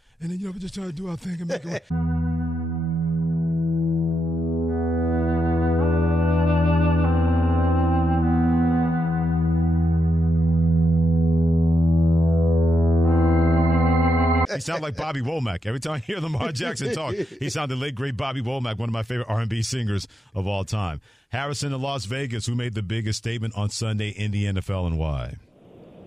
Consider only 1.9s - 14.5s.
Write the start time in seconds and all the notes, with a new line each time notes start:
Already playing: E2 B3
4.66 B3
5.82 D4
7.05 C4
8.21 B3
13.01 C4 C6